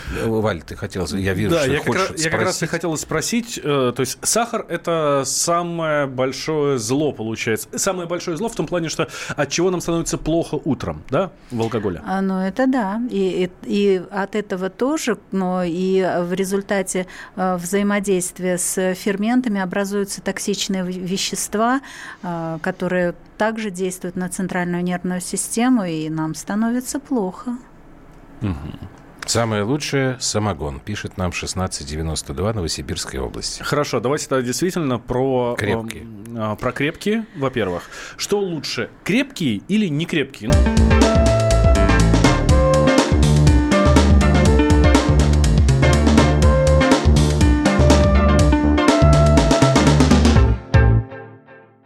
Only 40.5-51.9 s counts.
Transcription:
40.50 40.62 A1 loud
40.50 50.32 A3 medium
40.50 42.20 E4 medium
40.50 42.20 G4 medium
40.50 42.20 C5 medium
40.50 40.61 D5 loud
40.50 kick loud
40.50 ride medium
40.66 41.14 A3 loud
40.77 40.88 A1 loud
40.77 kick loud
40.77 ride medium
40.90 41.86 C4 loud
40.90 41.86 G4 medium
40.90 41.86 A4 loud
40.90 kick loud
41.01 41.62 E5 medium
41.01 snare loud
41.01 ride medium
41.15 41.24 A1 loud
41.15 41.63 A2 medium
41.15 kick medium
41.26 snare soft
41.26 ride medium
41.40 ride soft
41.51 41.85 A1 loud
41.51 ride medium
41.64 41.71 E5 medium
41.64 kick medium
41.75 41.99 G2 loud
41.75 41.84 E5 medium
41.75 ride medium
41.89 42.21 A1 medium
41.89 41.98 C4 loud
41.89 41.98 G4 loud
41.89 41.98 A4 loud
41.89 snare soft
42.00 42.23 E3 medium
42.00 ride medium
42.14 snare medium
42.24 42.59 D1 medium
42.24 42.31 C3 medium
42.24 50.32 D3 medium
42.24 50.32 C4 medium
42.24 42.42 D4 loud
42.24 50.32 F4 medium
42.24 42.42 F4 medium
42.24 42.42 C5 loud
42.24 snare loud
42.24 ride medium
42.49 42.86 D3 medium
42.49 42.98 C5 loud
42.49 kick loud
42.49 ride medium
42.73 42.85 D2 loud
42.73 ride medium
42.87 42.96 C4 loud
42.87 43.69 D4 medium
42.87 43.69 F4 medium
42.87 43.69 C5 loud
42.87 snare soft
42.98 snare loud
42.98 ride medium
43.12 43.49 D2 medium
43.12 kick medium
43.23 43.46 D3 medium
43.23 open hi-hat medium
43.36 ride soft
43.47 43.59 A1 medium
43.47 43.71 D4 medium
43.47 kick loud
43.47 ride medium
43.71 43.84 G3 loud
43.71 43.83 D4 loud
43.71 43.83 F4 medium
43.71 43.83 C5 loud
43.71 43.91 D5 medium
43.71 snare soft
43.71 ride medium
43.85 44.18 D2 medium
43.85 43.94 C3 loud
43.85 snare soft
43.96 44.44 G3 medium
43.96 snare loud
43.96 ride medium
44.10 kick loud
44.21 44.56 D2 loud
44.21 44.32 D4 medium
44.21 44.32 F4 medium
44.21 44.32 E5 medium
44.21 ride medium
44.34 44.44 D4 medium
44.34 44.44 F4 medium
44.34 44.44 C5 medium
44.34 snare soft
44.45 44.84 A4 loud
44.45 kick loud
44.45 ride medium
44.59 45.07 D4 loud
44.70 44.82 D2 loud
44.70 kick loud
44.70 ride medium
44.84 45.79 D4 loud
44.84 45.79 F4 medium
44.84 45.79 C5 loud
44.84 kick loud
44.95 snare loud
44.95 ride medium
45.08 45.45 D2 medium
45.08 45.56 D3 medium
45.08 kick loud
45.19 snare soft
45.19 ride medium
45.33 ride soft
45.44 45.55 A1 medium
45.44 ride medium
45.58 kick loud
45.68 45.92 C3 loud
45.68 ride medium
45.82 46.15 D2 medium
45.82 45.92 D4 loud
45.82 45.91 F4 loud
45.82 45.92 C5 loud
45.82 snare soft
45.93 46.17 A3 medium
45.93 ride medium
46.07 snare medium
46.18 46.52 D2 loud
46.18 46.24 C3 medium
46.18 46.35 D4 loud
46.18 46.35 F4 medium
46.18 46.35 C5 loud
46.18 snare loud
46.18 ride medium
46.42 46.79 D3 medium
46.42 46.91 C5 loud
46.42 kick loud
46.42 ride medium
46.67 46.78 D2 loud
46.67 ride medium
46.81 46.89 C4 loud
46.81 47.63 D4 loud
46.81 47.63 F4 medium
46.81 47.63 C5 loud
46.81 snare soft
46.91 snare loud
46.91 ride medium
47.05 47.42 D2 medium
47.05 kick loud
47.16 47.40 D3 medium
47.16 open hi-hat medium
47.30 ride soft
47.41 47.52 A1 medium
47.41 47.64 D4 medium
47.41 kick loud
47.41 ride medium
47.65 47.78 G3 loud
47.65 47.77 D4 loud
47.65 47.77 F4 medium
47.65 47.77 C5 loud
47.65 snare soft
47.65 ride medium
47.79 48.11 D2 medium
47.79 47.88 C3 loud
47.79 48.48 D5 loud
47.79 snare soft
47.90 48.38 G3 medium
47.90 snare loud
47.90 ride medium
48.04 kick loud
48.14 48.49 D2 loud
48.14 48.26 D4 medium
48.14 48.26 F4 medium
48.14 48.26 E5 medium
48.28 48.37 D4 medium
48.28 48.37 F4 medium
48.28 48.37 C5 medium
48.39 kick loud
48.39 ride medium
48.52 49.01 D4 loud
48.64 48.75 D2 loud
48.77 49.73 D4 loud
48.77 49.73 F4 medium
48.77 49.73 C5 loud
48.88 49.49 E5 loud
48.88 snare loud
48.88 ride medium
49.02 49.39 D2 medium
49.02 49.50 D3 medium
49.02 kick medium
49.13 snare soft
49.13 ride medium
49.26 ride soft
49.37 49.49 A1 medium
49.37 snare loud
49.37 ride medium
49.51 49.58 E5 medium
49.51 snare loud
49.51 ride medium
49.62 49.73 C3 loud
49.62 49.71 E5 medium
49.62 snare loud
49.62 ride medium
49.76 50.09 D2 medium
49.76 49.84 G3 medium
49.76 49.85 D4 loud
49.76 49.85 F4 medium
49.76 49.85 C5 loud
49.76 snare loud
49.76 ride medium
49.86 49.97 D3 medium
49.86 snare loud
49.86 ride medium
50.00 snare loud
50.00 ride medium
50.11 50.32 D2 loud
50.11 50.17 G3 loud
50.11 snare loud
50.11 ride medium
50.25 snare loud
50.25 ride medium
50.35 50.51 A1 loud
50.35 50.50 A2 medium
50.35 50.51 C4 medium
50.35 50.51 G4 medium
50.35 50.51 A4 loud
50.35 kick loud
50.74 50.97 A1 loud
50.74 50.97 A2 medium
50.74 50.92 C4 medium
50.74 50.92 G4 medium
50.74 50.92 A4 medium
50.74 kick loud

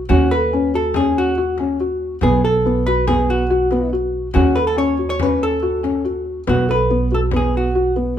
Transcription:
0.09 2.19 D#2 medium
0.09 0.27 C#4 loud
0.09 0.32 F#4 loud
0.09 frame drum medium
0.31 0.48 A4 medium
0.31 0.75 B4 loud
0.52 0.70 C#4 medium
0.52 frame drum soft
0.74 0.91 F#4 medium
0.74 0.96 A4 medium
0.94 1.29 C#4 medium
0.94 1.18 G#4 loud
0.94 frame drum medium
1.16 1.57 F#4 medium
1.16 frame drum soft
1.38 1.55 F#4 medium
1.58 1.76 C#4 medium
1.58 frame drum soft
1.80 2.14 F#4 medium
2.21 4.31 B1 medium
2.21 2.40 B3 loud
2.21 2.43 G#4 loud
2.21 frame drum medium
2.44 2.61 A4 medium
2.44 2.84 A4 medium
2.65 2.82 B3 medium
2.65 frame drum soft
2.87 3.04 F#4 medium
2.87 3.06 B4 loud
3.07 3.42 B3 medium
3.07 3.30 G#4 loud
3.07 frame drum medium
3.28 3.89 F#4 medium
3.28 frame drum soft
3.50 3.67 F#4 loud
3.71 3.88 B3 medium
3.71 frame drum soft
3.93 4.27 F#4 medium
4.34 6.44 D#2 medium
4.34 4.52 C#4 loud
4.34 4.57 F#4 loud
4.34 frame drum medium
4.55 4.73 A4 medium
4.55 4.67 B4 medium
4.67 4.78 A4 medium
4.77 4.94 C#4 medium
4.77 5.08 C#5 loud
4.99 5.16 F#4 medium
5.10 5.22 C#5 loud
5.19 5.54 C#4 medium
5.19 5.43 B4 loud
5.19 frame drum medium
5.42 6.23 A4 loud
5.42 frame drum soft
5.63 5.80 F#4 medium
5.83 6.00 C#4 medium
5.83 frame drum soft
6.05 6.39 F#4 medium
6.47 8.18 B1 medium
6.47 6.64 B3 medium
6.47 6.70 F#4 medium
6.47 frame drum medium
6.69 6.86 A4 medium
6.69 7.14 B4 medium
6.90 7.07 B3 medium
6.90 frame drum soft
7.12 7.28 F#4 medium
7.12 7.20 A4 medium
7.31 7.67 B3 medium
7.31 frame drum medium
7.36 7.56 G#4 medium
7.53 frame drum soft
7.57 7.95 F#4 medium
7.75 7.92 F#4 medium
7.96 8.13 B3 medium

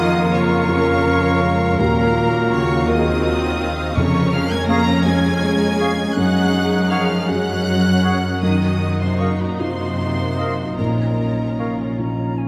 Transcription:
0.00 1.74 F2 medium
0.00 1.75 F2 medium
0.00 0.32 D#3 medium
0.00 0.68 A#3 medium
0.00 1.78 A#3 medium
0.00 1.48 F4 medium
0.00 3.80 F4 medium
0.00 2.87 A#4 medium
0.00 3.96 A#4 medium
0.00 0.31 D#5 loud
0.00 3.97 F5 medium
0.00 0.31 D#6 loud
0.32 1.79 C#3 medium
0.32 1.76 C#5 medium
0.32 1.79 C#6 loud
0.69 1.04 C#4 medium
0.69 1.75 F4 medium
0.69 1.75 A#4 medium
1.05 1.41 C#4 medium
1.43 1.79 G#3 medium
1.78 3.97 D#2 medium
1.78 3.93 D#2 medium
1.78 2.50 A#2 medium
1.78 3.80 F#3 medium
1.78 2.88 A#3 medium
1.78 3.93 F#4 medium
1.78 2.51 A#4 medium
1.78 2.51 A#5 loud
2.52 2.88 C#3 medium
2.52 2.87 C#5 medium
2.52 2.88 C#6 loud
2.88 3.97 D#3 medium
2.88 3.97 C4 medium
2.88 3.24 G#4 medium
2.88 3.93 A#4 medium
2.88 3.97 D#5 medium
2.88 3.93 F5 medium
2.88 3.98 D#6 loud
3.24 3.61 F#4 medium
3.61 3.97 F5 medium
3.97 6.16 F2 medium
3.97 6.12 F2 medium
3.97 5.02 F2 loud
3.97 4.32 C#3 medium
3.97 8.38 G#3 medium
3.97 8.38 C#4 medium
3.97 6.17 C#4 medium
3.97 5.06 A#4 medium
3.97 4.33 C#5 medium
3.97 4.33 C#6 loud
4.34 4.51 F3 medium
4.34 4.51 F5 medium
4.34 4.52 F6 loud
4.50 4.69 G#3 medium
4.50 4.69 G#5 medium
4.50 4.69 G#6 loud
4.69 5.06 A#3 medium
4.69 4.82 G#4 medium
4.69 4.82 C#5 medium
4.69 4.86 F5 medium
4.69 5.05 A#5 medium
4.69 5.05 A#6 loud
5.05 6.17 G#3 medium
5.05 6.12 C#4 medium
5.05 6.12 G#4 medium
5.05 6.15 G#4 medium
5.05 6.16 G#5 medium
5.05 6.17 G#6 loud
5.80 5.92 G#4 medium
5.80 5.93 C#5 medium
5.80 5.97 F5 medium
6.16 10.78 F#2 medium
6.16 8.39 F#2 medium
6.16 6.89 F#3 medium
6.16 7.26 D#4 medium
6.16 7.26 G#4 medium
6.16 6.89 F#5 medium
6.16 6.90 F#6 loud
6.90 7.28 F3 medium
6.90 7.04 G#4 medium
6.90 7.04 C#5 medium
6.90 7.28 F5 medium
6.90 7.08 F#5 medium
6.90 7.28 F6 medium
7.28 8.43 F#3 medium
7.28 8.42 C#4 medium
7.28 8.38 C#4 soft
7.28 8.41 F#4 medium
7.28 8.39 G#4 medium
7.28 8.42 F#5 medium
7.28 8.43 F#6 loud
8.04 8.18 G#4 medium
8.04 8.17 C#5 medium
8.04 8.22 F#5 medium
8.43 10.75 F#2 medium
8.43 8.99 D#3 medium
8.43 10.74 A#3 medium
8.43 10.74 D#4 medium
8.43 12.48 D#4 medium
8.43 10.74 F#4 medium
8.43 8.99 D#5 medium
8.43 8.99 D#6 medium
9.00 9.19 C3 medium
9.00 9.20 C5 medium
9.00 9.21 C6 medium
9.20 9.39 C#3 medium
9.20 9.34 A#4 medium
9.20 9.39 C#5 medium
9.20 9.33 D#5 medium
9.20 9.38 F5 medium
9.20 9.39 C#6 medium
9.39 9.59 A#2 medium
9.39 9.59 A#4 medium
9.39 9.60 A#5 medium
9.59 10.79 C3 medium
9.59 10.75 D#4 soft
9.59 10.75 F4 soft
9.59 10.78 C5 medium
9.59 10.79 C6 medium
10.38 10.53 A#4 medium
10.38 10.52 D#5 medium
10.38 10.57 F5 medium
10.78 12.48 A#1 medium
10.78 12.48 A#2 soft
10.78 11.98 A#2 medium
10.78 11.95 A#2 medium
10.78 12.48 C#4 medium
10.78 12.48 F4 soft
10.78 11.96 A#4 medium
10.78 11.96 A#5 medium
11.59 11.73 A#4 soft
11.59 11.73 C#5 soft
11.59 11.77 F5 soft
11.98 12.48 F3 soft
11.98 12.48 C#4 soft
11.98 12.39 A#5 medium
12.38 12.48 G#5 medium

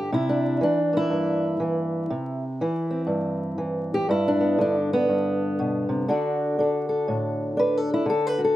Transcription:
0.00 0.11 D3 medium
0.00 0.46 G3 soft
0.00 0.11 G4 medium
0.12 0.61 C3 medium
0.12 0.78 E4 medium
0.29 0.61 D4 medium
0.61 1.58 E3 medium
0.61 1.44 D4 medium
0.93 2.08 A#3 soft
0.93 2.44 E4 loud
1.10 2.07 G2 medium
1.60 2.07 E3 medium
2.10 2.59 C3 medium
2.61 3.57 E3 medium
2.61 3.93 E4 soft
2.91 4.06 C4 soft
3.07 4.05 G2 medium
3.58 4.06 E3 medium
3.94 4.09 G4 medium
4.09 5.08 G2 medium
4.09 4.76 E4 medium
4.28 4.59 D4 medium
4.41 4.92 B3 soft
4.58 6.07 D3 medium
4.58 4.93 D4 medium
4.93 6.08 B3 loud
5.09 6.06 G2 medium
5.59 5.89 B2 medium
5.89 6.08 C3 medium
6.08 8.04 D3 medium
6.08 6.58 D4 medium
6.08 8.06 F#4 medium
6.08 6.60 A4 soft
6.59 7.56 D4 medium
6.59 6.88 A4 medium
6.89 7.57 A4 soft
7.08 8.05 A2 medium
7.57 8.05 D4 medium
7.57 7.77 B4 medium
7.77 7.92 A4 medium
7.94 8.09 E4 medium
8.06 8.56 D3 medium
8.06 8.27 A4 medium
8.27 8.42 B4 loud
8.38 8.56 F#4 soft
8.44 8.56 A4 medium

